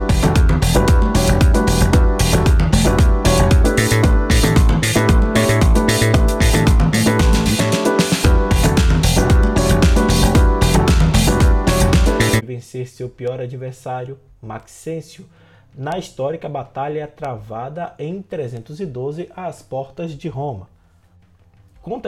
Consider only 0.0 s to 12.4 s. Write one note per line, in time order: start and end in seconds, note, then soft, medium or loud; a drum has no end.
0.00 0.19 G3 medium
0.00 0.19 D4 medium
0.00 0.19 E4 medium
0.00 0.20 F#4 medium
0.00 0.20 B4 medium
0.09 0.19 E1 medium
0.09 kick medium
0.09 open hi-hat medium
0.22 0.32 E1 medium
0.22 0.37 G3 medium
0.22 0.37 D4 medium
0.22 0.37 E4 medium
0.22 0.37 F#4 medium
0.22 0.37 A4 medium
0.22 closed hi-hat medium
0.22 low conga medium
0.35 0.55 E2 medium
0.35 kick loud
0.35 closed hi-hat medium
0.49 low conga medium
0.62 0.72 E1 medium
0.62 open hi-hat medium
0.74 0.85 E1 medium
0.74 1.11 G3 medium
0.74 1.11 D4 medium
0.74 1.11 E4 medium
0.74 1.11 F#4 medium
0.74 1.12 B4 medium
0.74 closed hi-hat medium
0.88 0.98 E2 medium
0.88 kick loud
0.88 closed hi-hat medium
1.02 high conga medium
1.14 1.24 E1 medium
1.14 1.51 G3 medium
1.14 1.51 D4 medium
1.14 1.51 E4 medium
1.14 1.51 F#4 medium
1.14 1.51 C#5 medium
1.14 open hi-hat loud
1.28 1.37 E1 medium
1.28 closed hi-hat medium
1.41 1.51 E2 medium
1.41 kick loud
1.41 closed hi-hat medium
1.54 1.90 G3 medium
1.54 1.90 D4 medium
1.54 1.90 E4 medium
1.54 1.90 F#4 medium
1.54 1.90 B4 medium
1.54 closed hi-hat soft
1.54 high conga medium
1.67 1.77 E1 medium
1.67 open hi-hat loud
1.80 1.90 E1 medium
1.80 closed hi-hat medium
1.93 2.03 E2 medium
1.93 2.29 G3 medium
1.93 2.30 D4 medium
1.93 2.30 E4 medium
1.93 2.30 F#4 medium
1.93 2.30 B4 medium
1.93 kick loud
1.93 closed hi-hat medium
2.19 2.30 E1 medium
2.19 open hi-hat loud
2.32 2.42 E1 medium
2.32 2.47 G3 medium
2.32 2.47 D4 medium
2.32 2.47 E4 medium
2.32 2.47 F#4 medium
2.32 2.47 A4 medium
2.32 closed hi-hat medium
2.32 low conga medium
2.46 2.66 E2 medium
2.46 kick loud
2.46 closed hi-hat medium
2.60 low conga medium
2.72 2.82 E1 medium
2.72 open hi-hat medium
2.72 high conga medium
2.85 2.95 E1 medium
2.85 3.21 G3 medium
2.85 3.21 D4 medium
2.85 3.22 E4 medium
2.85 3.22 F#4 medium
2.85 3.22 B4 medium
2.85 closed hi-hat medium
2.99 3.09 E2 medium
2.99 kick loud
2.99 closed hi-hat medium
3.12 muted slap bass stroke soft
3.24 3.35 E1 medium
3.24 3.61 G3 medium
3.24 3.61 D4 medium
3.24 3.61 E4 medium
3.24 3.61 F#4 medium
3.24 3.61 C#5 medium
3.24 open hi-hat loud
3.38 3.48 E1 medium
3.38 closed hi-hat medium
3.51 3.61 E2 medium
3.51 kick loud
3.51 closed hi-hat medium
3.64 4.00 A3 medium
3.64 4.00 D4 medium
3.64 4.01 E4 medium
3.64 4.01 G4 medium
3.64 4.01 B4 medium
3.64 closed hi-hat soft
3.77 3.87 A2 medium
3.77 open hi-hat medium
3.91 4.01 A2 medium
3.91 closed hi-hat medium
4.03 4.14 A1 medium
4.03 4.40 A3 medium
4.03 4.40 D4 medium
4.03 4.40 E4 medium
4.03 4.40 G4 medium
4.03 4.40 B4 medium
4.03 kick loud
4.03 closed hi-hat medium
4.30 4.40 A2 medium
4.30 kick medium
4.30 open hi-hat loud
4.43 4.53 A2 medium
4.43 4.57 A3 medium
4.43 4.57 D4 medium
4.43 4.57 E4 medium
4.43 4.58 G4 medium
4.43 4.58 A4 medium
4.43 closed hi-hat medium
4.43 low conga medium
4.56 4.76 A1 medium
4.56 kick loud
4.56 closed hi-hat medium
4.69 low conga medium
4.82 4.92 A2 medium
4.82 open hi-hat loud
4.95 5.06 A2 medium
4.95 5.32 A3 medium
4.95 5.32 D4 medium
4.95 5.32 E4 medium
4.95 5.32 G4 medium
4.95 5.32 B4 medium
4.95 closed hi-hat medium
5.09 5.19 A1 medium
5.09 kick loud
5.09 closed hi-hat medium
5.22 high conga medium
5.35 5.45 A2 medium
5.35 5.72 A3 medium
5.35 5.72 D4 medium
5.35 5.72 E4 medium
5.35 5.72 G4 medium
5.35 5.72 C#5 medium
5.35 open hi-hat medium
5.49 5.58 A2 medium
5.49 closed hi-hat medium
5.61 5.72 A1 medium
5.61 kick loud
5.61 closed hi-hat medium
5.75 6.11 A3 medium
5.75 6.11 D4 medium
5.75 6.11 E4 medium
5.75 6.11 G4 medium
5.75 6.12 B4 medium
5.75 closed hi-hat soft
5.75 high conga medium
5.88 5.98 A2 medium
5.88 open hi-hat loud
6.01 6.11 A2 medium
6.01 closed hi-hat medium
6.14 6.24 A1 medium
6.14 6.50 A3 medium
6.14 6.51 D4 medium
6.14 6.51 E4 medium
6.14 6.51 G4 medium
6.14 6.51 B4 medium
6.14 kick loud
6.14 closed hi-hat medium
6.28 closed hi-hat soft
6.40 6.50 A2 medium
6.40 kick medium
6.40 open hi-hat loud
6.53 6.64 A2 medium
6.53 6.68 A3 medium
6.53 6.68 D4 medium
6.53 6.68 E4 medium
6.53 6.68 G4 medium
6.53 6.68 A4 medium
6.53 closed hi-hat medium
6.53 low conga medium
6.67 6.86 A1 medium
6.67 kick loud
6.67 closed hi-hat medium
6.80 low conga medium
6.93 7.03 A2 medium
6.93 open hi-hat loud
6.93 high conga medium
7.06 7.16 A2 medium
7.06 7.42 A3 medium
7.06 7.43 D4 medium
7.06 7.43 E4 medium
7.06 7.43 G4 medium
7.06 7.43 B4 medium
7.06 closed hi-hat medium
7.19 7.47 A1 medium
7.19 kick loud
7.19 snare medium
7.19 closed hi-hat medium
7.33 snare medium
7.33 closed hi-hat medium
7.33 high conga medium
7.46 7.56 A2 medium
7.46 open hi-hat loud
7.59 7.69 A2 medium
7.59 7.82 A3 medium
7.59 7.82 D4 medium
7.59 7.82 E4 medium
7.59 7.82 G4 medium
7.59 7.83 C#5 medium
7.59 snare medium
7.59 closed hi-hat medium
7.72 snare medium
7.72 closed hi-hat medium
7.85 7.99 A3 medium
7.85 7.99 D4 medium
7.85 8.00 E4 medium
7.85 8.00 G4 medium
7.85 8.00 B4 medium
7.85 closed hi-hat soft
7.99 snare medium
7.99 open hi-hat medium
8.12 snare medium
8.12 open hi-hat medium
8.24 8.35 E2 medium
8.24 8.61 G3 medium
8.24 8.61 D4 medium
8.24 8.61 E4 medium
8.24 8.61 F#4 medium
8.24 8.61 B4 medium
8.24 kick loud
8.24 closed hi-hat medium
8.51 8.61 E1 medium
8.51 kick medium
8.51 open hi-hat loud
8.63 8.74 E1 medium
8.63 8.78 G3 medium
8.63 8.78 D4 medium
8.63 8.78 E4 medium
8.63 8.79 F#4 medium
8.63 8.79 A4 medium
8.63 closed hi-hat medium
8.63 low conga medium
8.77 8.97 E2 medium
8.77 kick loud
8.77 snare loud
8.77 closed hi-hat medium
8.90 low conga medium
9.03 9.13 E1 medium
9.03 open hi-hat loud
9.16 9.27 E1 medium
9.16 9.53 G3 medium
9.16 9.53 D4 medium
9.16 9.53 E4 medium
9.16 9.53 F#4 medium
9.16 9.54 B4 medium
9.16 closed hi-hat medium
9.30 9.40 E2 medium
9.30 kick loud
9.30 closed hi-hat medium
9.43 high conga medium
9.55 9.66 E1 medium
9.55 9.92 G3 medium
9.55 9.93 D4 medium
9.55 9.93 E4 medium
9.55 9.93 F#4 medium
9.55 9.93 C#5 medium
9.55 open hi-hat medium
9.69 9.79 E1 medium
9.69 closed hi-hat medium
9.82 9.93 E2 medium
9.82 kick loud
9.82 snare loud
9.82 closed hi-hat medium
9.95 10.32 G3 medium
9.95 10.32 D4 medium
9.95 10.32 E4 medium
9.95 10.32 F#4 medium
9.95 10.32 B4 medium
9.95 closed hi-hat medium
9.95 high conga medium
10.08 10.19 E1 medium
10.08 open hi-hat loud
10.22 10.32 E1 medium
10.22 closed hi-hat medium
10.34 10.45 E2 medium
10.34 10.71 G3 medium
10.34 10.72 D4 medium
10.34 10.72 E4 medium
10.34 10.72 F#4 medium
10.34 10.72 B4 medium
10.34 kick loud
10.34 closed hi-hat medium
10.61 10.71 E1 medium
10.61 open hi-hat loud
10.74 10.84 E1 medium
10.74 10.89 G3 medium
10.74 10.89 D4 medium
10.74 10.89 E4 medium
10.74 10.89 F#4 medium
10.74 10.89 A4 medium
10.74 closed hi-hat medium
10.74 low conga medium
10.88 11.07 E2 medium
10.88 kick loud
10.88 snare loud
10.88 closed hi-hat medium
11.00 low conga loud
11.14 11.24 E1 medium
11.14 open hi-hat loud
11.14 high conga medium
11.27 11.37 E1 medium
11.27 11.63 G3 medium
11.27 11.64 D4 medium
11.27 11.64 E4 medium
11.27 11.64 F#4 medium
11.27 11.64 B4 medium
11.27 closed hi-hat medium
11.40 11.50 E2 medium
11.40 kick loud
11.40 closed hi-hat medium
11.53 muted slap bass stroke soft
11.66 11.77 E1 medium
11.66 12.03 G3 medium
11.66 12.03 D4 medium
11.66 12.03 E4 medium
11.66 12.04 F#4 medium
11.66 12.04 C#5 medium
11.66 snare medium
11.66 open hi-hat loud
11.80 11.90 E1 medium
11.80 closed hi-hat medium
11.93 12.03 E2 medium
11.93 kick loud
11.93 snare loud
11.93 closed hi-hat medium
12.06 12.41 A3 medium
12.06 12.41 D4 medium
12.06 12.41 E4 medium
12.06 12.41 G4 medium
12.06 12.41 B4 medium
12.06 closed hi-hat medium
12.20 12.30 A2 medium
12.20 open hi-hat loud
12.33 12.41 A2 medium
12.33 closed hi-hat medium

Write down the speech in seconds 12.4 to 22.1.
vencer seu pior adversário, Maxêncio, na histórica batalha travada em 312 às portas de Roma. Conta